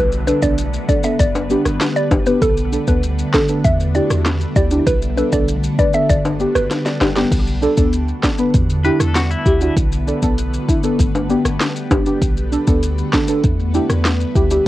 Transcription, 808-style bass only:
Already playing: B1
0.43 B1
1.20 G1
1.65 G1
2.11 F#1
2.42 B1
2.88 D2
3.65 E2
4.10 E2
4.56 D2
4.87 B1
5.33 B1
6.09 G1
6.55 G1
7.01 F#1
7.32 B1
7.78 D2
8.54 E2
9.00 E2
9.46 D2
9.77 B1
10.23 B1
10.99 G1
11.45 G1
11.91 F#1
12.21 B1
12.67 D2
13.44 E2
13.90 E2
14.36 D2

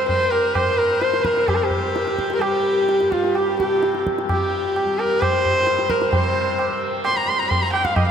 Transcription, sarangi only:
0.08 C5
0.30 A#4
0.54 C5
0.78 A#4
1.02 C5
1.25 A#4
1.48 G4
1.55 A#4
1.63 G4
2.35 A#4
2.42 G4
3.13 F4
3.37 G4
3.59 G4
4.31 G4
4.99 A#4
5.21 C5
5.90 A#4
6.13 C5
7.05 C6
7.16 A#5
7.28 C6
7.38 A#5
7.49 C6
7.61 A#5
7.72 G5
7.84 F5
7.96 D#5
8.07 F5

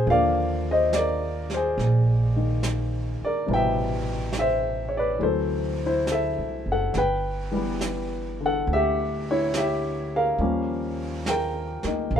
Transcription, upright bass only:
0.07 D#2
1.78 A#1
3.21 muted upright bass stroke
3.48 A1
5.21 D2
6.38 C2
6.66 F#1
6.95 G1
8.67 D2
10.38 D#2
11.84 D2
12.11 A#1

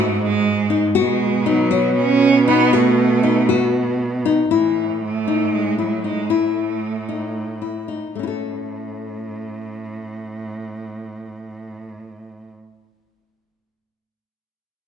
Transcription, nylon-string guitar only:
Already playing: F#4
0.70 D#4
0.95 F#4
1.46 D#4
1.71 F#4
2.48 D#4
2.73 F#4
3.23 D#4
3.49 F#4
4.25 D#4
4.51 E4
5.28 D#4
5.78 E4
6.04 D#4
6.30 E4
7.09 D#4
7.62 E4
7.88 D#4
8.15 A3 C#4
8.23 E4
8.27 A4

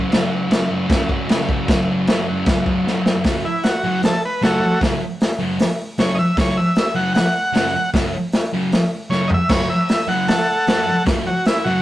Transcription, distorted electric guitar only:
Already playing: F#2 C#3 F#3
0.11 F#2 C#3 F#3
0.49 F#2 C#3 F#3
0.68 F#3
0.72 C#3
0.89 F#2 C#3 F#3
1.09 C#3 F#3
1.28 F#2 C#3
1.32 F#3
1.67 F#2 C#3
1.71 F#3
2.08 F#2 C#3 F#3
2.27 C#3 F#3
2.45 F#2 C#3
2.49 F#3
2.63 F#3
2.67 C#3
2.85 F#2 C#3 F#3
3.24 F#2 C#3 F#3
3.84 F#2 C#3 F#3
4.42 F#2 C#3 F#3
4.82 F#2 C#3 F#3
5.39 F#2 C#3 F#3
5.98 F#2 C#3 F#3
6.37 F#2 C#3 F#3
6.95 F#2 C#3 F#3
7.53 F#2 C#3 F#3
7.94 F#2 C#3 F#3
8.53 F#2 C#3 F#3
9.10 F#2 C#3 F#3
9.49 F#2 C#3 F#3
10.07 F#2 C#3 F#3
10.68 F#2 C#3 F#3
11.05 F#2 C#3 F#3
11.66 F#2 C#3 F#3

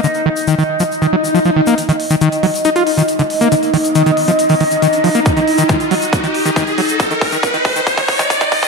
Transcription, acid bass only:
0.04 D3
0.26 D#3
0.48 D#3
0.58 D#3
0.80 F3
1.02 D#3
1.13 F#3
1.34 F3
1.45 F3
1.56 D#3
1.67 A#3
1.89 D#3
2.11 D#3
2.21 D#3
2.43 F#3
2.65 D#4
2.76 F4
2.98 D#3
3.19 D3
3.41 A#3
3.52 D3
3.74 D#3
3.95 D#3
4.06 D#3
4.28 F3
4.50 D#3
4.61 D#3
4.82 D#3
5.04 F3
5.15 A#3
5.37 D#3
5.58 D#3
5.69 D#3
5.91 F#3
6.24 D#3
6.45 D#3
6.56 D#3
6.78 F#3
7.11 D#3
7.32 D#3
7.54 D#3
7.76 D#3
7.98 D#3
8.19 D#3
8.41 D#3
8.63 D#3

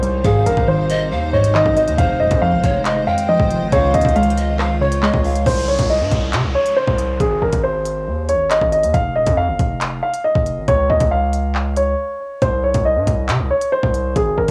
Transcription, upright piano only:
Already playing: C5
0.24 G#4
0.46 A#4
0.68 C5
1.33 C#5
1.55 D#5
1.77 D#5
1.98 F5
2.20 D#5
2.42 F5
3.07 F5
3.29 D#5
3.72 C#5
3.94 D#5
4.16 F5
4.81 C#5
5.46 C5
5.68 C#5
5.90 D#5
6.55 C#5
6.77 C5
7.20 G#4
7.42 A#4
7.64 C5
8.29 C#5
8.51 D#5
8.72 D#5
8.94 F5
9.16 D#5
9.37 F5
10.03 F5
10.24 D#5
10.68 C#5
10.90 D#5
11.11 F5
11.77 C#5
12.42 C5
12.64 C#5
12.85 D#5
13.50 C#5
13.72 C5
14.16 G#4
14.37 A#4

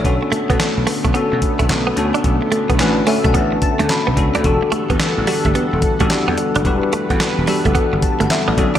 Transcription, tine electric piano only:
Already playing: C#5
0.05 C#4 D4 F#4 A4
1.14 C#4 D4 F#4 A4
1.97 C#4 D4 F#4 A4
2.80 C#4 D4 F#4 B4
3.07 C#4 D4 F#4 A4 E5
3.25 F#5
3.35 A5
3.62 A5
3.90 B5
4.17 C#4 D4 F#4 A4
4.44 D4 F#4 G4 A4
5.27 D4 F#4 G4 A4
6.00 D4 F#4 G4 A4
6.65 D4 F#4 G4 B4
7.47 D4 F#4 G4 A4
8.03 A5
8.21 F#5
8.30 E5
8.48 D5
8.57 C#4 D4 F#4 A4

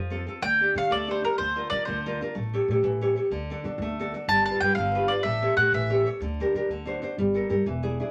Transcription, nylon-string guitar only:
Already playing: F3
0.10 C4 F4 A4
0.26 C4 F4 A4
0.42 D3
0.60 D4 G4 A4
0.75 D4 G4 A4
0.91 A3
1.07 D4 G4 A4
1.24 D4 G4 A4
1.40 D3
1.55 D4 F4 A#4
1.71 D4 F4 A#4
1.87 D3
2.06 D4 F4 A#4
2.21 D4 F4 A#4
2.35 A3
2.54 G4 A4 C#5
2.71 G4 A4 C#5
2.84 E3
3.01 G4 A4 C#5
3.16 G4 A4 C#5
3.31 D3
3.50 D4 F#4 A4
3.65 D4 F#4 A4
3.82 A3
3.99 D4 F#4 A4
4.14 D4 F#4 A4
4.30 G3
4.49 F4 G4 B4
4.63 F4 G4 B4
4.78 D3
4.94 F4 G4 B4
5.09 F4 G4 B4
5.25 A3
5.42 G4 A4 C#5
5.58 G4 A4 C#5
5.74 E3
5.90 G4 A4 C#5
6.06 G4 A4 C#5
6.22 D3
6.40 D4 G4 A#4
6.55 D4 G4 A#4
6.71 D3
6.85 D4 F#4 C5
7.02 D4 F#4 C5
7.18 G3
7.34 G4 A4 A#4
7.50 G4 A4 A#4
7.66 E3
7.83 D4 E4 G#4
8.00 D4 E4 G#4

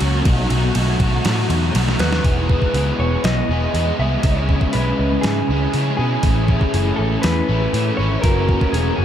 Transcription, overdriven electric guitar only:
0.02 F#3 A#3 C#4 F#4
0.26 B2 F#3 A3 D#4 F#4
0.51 A3 D#4 F#4
0.77 F#3 A3 D#4 F#4
1.02 A3 D#4 F#4
1.25 B2 F#3 A3 D#4 F#4
1.51 A3 D#4 F#4
1.75 F#3 A3 D#4 F#4
2.01 A3 D#4 F#4
2.24 E3 G#3 B3 E4 G#4
2.50 B3 E4 G#4
2.74 G#3 B3 E4 G#4
3.50 B3 E4 G#4
3.75 G#3 B3 E4 G#4
3.99 B3 E4 G#4
4.24 C#3 G#3 C#4 E4
4.49 G#3 C#4 E4
4.75 C#3 G#3 C#4 E4
5.50 G#3 C#4 E4
5.74 C#3 G#3 C#4 E4
5.98 G#3 C#4 E4
6.24 A2 E3 A3 C#4 E4
6.49 A3 C#4 E4
6.74 E3 A3 C#4 E4
7.49 A3 C#4 E4
7.73 E3 A3 C#4 E4
7.99 A3 C#4 E4
8.24 F#3 A#3 C#4 F#4
8.49 A#3 C#4 F#4
8.74 F#3 A#3 C#4 F#4

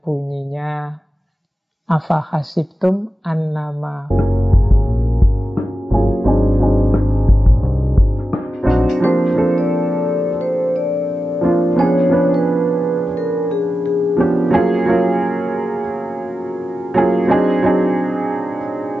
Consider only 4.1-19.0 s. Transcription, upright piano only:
Already playing: F#3 A#3 C#4 F4 G#4 A#4
5.90 F#3 A#3 C#4 F4 G#4
6.24 F#3 C4 D4 D#4 G#4
6.59 F#3 C4 D4 D#4 G#4
8.63 F#3 C4 D4 D#4 F#4
9.00 F3 A#3 C4 D4 G4
9.35 F3 A#3 C4 D4 A4
11.41 F3 A#3 C4 D4 F4
11.76 F3 B3 C#4 D4
11.80 G#4
12.09 F3 B3 C#4 D4 B4
14.17 F3 B3 C#4 D4 G4
14.50 F#3 A#3 C#4 F4 G#4
14.86 F#3 A#3 C#4 F4 A#4
16.94 F#3 A#3 C#4 F4 G#4
17.27 F#3 C4 D4 D#4
17.31 G#4
17.62 F#3 C4 D4 D#4 G#4

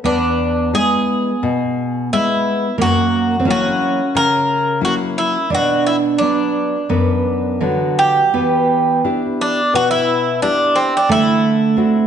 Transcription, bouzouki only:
0.05 D4
0.75 G#4
2.13 E4
2.82 F#4
3.50 F#4
4.17 A#4
4.85 F#4
5.18 E4
5.55 F#4
5.87 E4
6.18 D4
7.99 G4
9.41 D4
9.75 F#4
9.91 E4
10.42 D4
10.76 C4
10.97 D4
11.12 E4

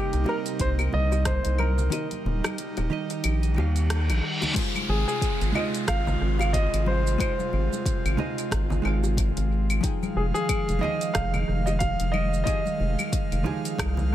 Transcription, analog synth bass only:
0.13 C2
0.60 C2
0.93 C2
1.45 C2
2.25 D#1
2.78 D#1
3.24 A#1
3.57 D#2
4.09 A#1
4.89 G#1
5.41 G#1
5.88 G#1
6.21 G#1
6.73 G#1
7.53 G#1
8.05 G#1
8.52 G#1
8.85 G#1
9.37 G#1
10.16 F1
10.69 F1
11.15 F1
11.48 F1
12.00 F1
12.80 F1
13.32 F1
13.79 C2

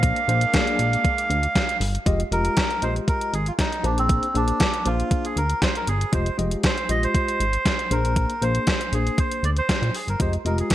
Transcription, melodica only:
Already playing: F5
2.32 A#4
2.83 C5
3.09 A#4
3.34 G#4
3.48 F4
3.60 D#4
3.85 D4
3.99 C4
4.36 D4
4.87 F4
5.25 G#4
5.37 A#4
5.63 C5
5.76 A#4
5.88 G#4
6.14 C5
6.65 C5
6.91 D#5
7.04 C5
7.92 A#4
8.43 C5
8.94 G#4
9.19 C5
9.45 D5
9.58 C5
9.95 G#4
10.09 A#4
10.21 C5
10.46 A#4
10.60 G#4

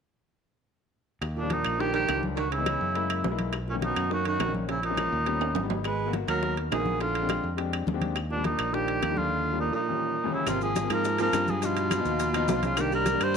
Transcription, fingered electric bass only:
1.21 D#2
1.65 A#1
2.09 C#2
2.81 F#2
3.24 B1
3.96 F#2
4.40 A#1
5.12 D#2
5.55 G#1
6.28 D#2
6.71 A#1
7.44 F2
7.87 D#2
8.59 A#1
9.02 D#2
10.47 G#1
10.90 G#2
11.33 G2
12.05 D#2
12.48 C2
13.20 G2

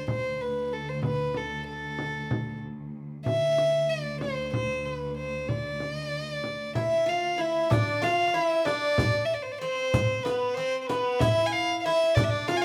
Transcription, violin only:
0.10 C5
0.41 B4
0.73 A4
0.89 C5
1.05 B4
1.37 A4
1.68 A4
3.26 E5
3.90 D5
4.22 C5
4.54 C5
4.85 B4
5.18 C5
5.49 D5
5.94 D#5
6.06 D5
6.20 D#5
6.32 D5
6.77 E5
7.09 F5
7.41 E5
7.73 D5
8.03 F5
8.35 E5
8.66 D5
9.25 E5
9.34 D5
9.42 C5
9.52 D5
9.59 C5
10.23 B4
10.54 C5
10.82 C5
10.87 B4
11.19 E5
11.46 G#5
11.52 F5
11.80 F5
11.85 E5
12.15 D5
12.24 E5
12.30 D5
12.48 F5
12.57 G#5
12.61 F5

